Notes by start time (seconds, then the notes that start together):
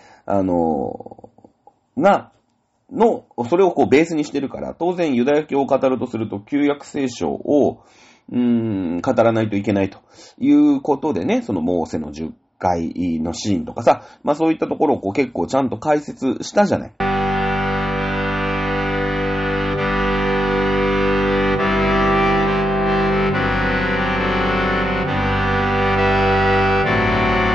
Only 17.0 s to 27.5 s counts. Already playing: G1 G2 G3 B3 D4 G4
19.76 G1 G2 G3 B3 D4 G4
21.58 G1 G2 G3 C4 E4 G4 D5
22.46 E4 G4 C5
23.11 A4
23.32 G1 G2 F#3 C4 D4 B4
23.98 G4
24.18 D4 F#4 A4
24.84 F#4
25.06 G1 G2 G3 B3 D4 G4
25.96 G4 B4 E5
26.84 A1 A2 F#3 C4 D4 F#4 A4 D5